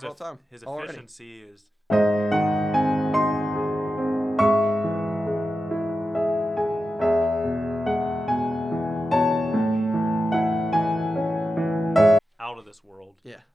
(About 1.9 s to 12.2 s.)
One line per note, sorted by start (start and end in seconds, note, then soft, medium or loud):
1.91 4.36 G#2 medium
1.91 3.10 C5 medium
1.91 2.34 D#5 medium
2.31 3.93 D#3 soft
2.31 2.74 F#5 medium
2.74 3.96 C4 medium
2.74 3.16 G#5 medium
3.13 4.37 D#4 medium
3.13 4.36 D#5 medium
3.13 4.44 C6 medium
3.55 4.38 G#4 soft
3.98 4.39 C4 soft
4.39 6.96 G#2 medium
4.39 6.09 E5 medium
4.39 6.09 C#6 medium
4.84 6.53 E3 soft
5.27 6.55 G#3 soft
5.71 6.97 E4 soft
6.15 6.98 G#4 soft
6.15 6.55 E5 soft
6.57 6.99 G#3 soft
6.57 6.97 G#5 soft
6.99 9.48 E2 medium
6.99 8.25 G#4 soft
6.99 7.82 E5 medium
7.44 8.27 B2 soft
7.86 9.49 G#3 soft
7.86 8.26 F#5 medium
8.28 9.11 B2 soft
8.28 9.14 G#5 medium
8.72 9.51 E3 soft
9.11 9.52 B2 soft
9.11 10.30 C#5 medium
9.11 10.37 A5 medium
9.53 11.93 A2 medium
9.94 10.72 E3 soft
10.32 11.92 E4 medium
10.32 10.74 F#5 medium
10.73 11.55 E3 soft
10.73 11.61 G#5 medium
11.16 11.94 C#4 soft
11.57 11.96 E3 medium
11.96 12.19 G#2 medium
11.96 12.19 C#5 medium
11.96 12.19 E5 loud